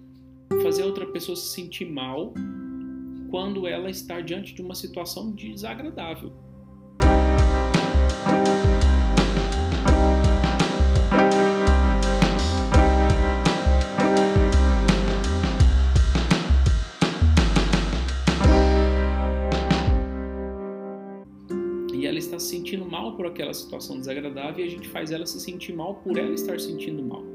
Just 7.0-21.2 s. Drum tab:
CC |----------------|----------------|----------------|----------------|
RD |x-x-x-xxx-x-x-x-|x-x-x-x-x-x-x--x|x-x-x-xxx-x-x-x-|x-x-x-x-x-xxx-xx|
HH |----------------|--------------o-|----------------|----------------|
SD |----o-------oo-o|---oo--------o--|----o-------oo-o|---oo---o-oooo-o|
BD |o-o------o------|o-o---o---------|o-o------o------|o-o---o---------|

CC |x---------------|
RD |----------------|
HH |----------------|
SD |------oo--------|
BD |o-------o-------|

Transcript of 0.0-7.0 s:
fazer outra pessoa se sentir mal quando ela está diante de uma situação desagradável.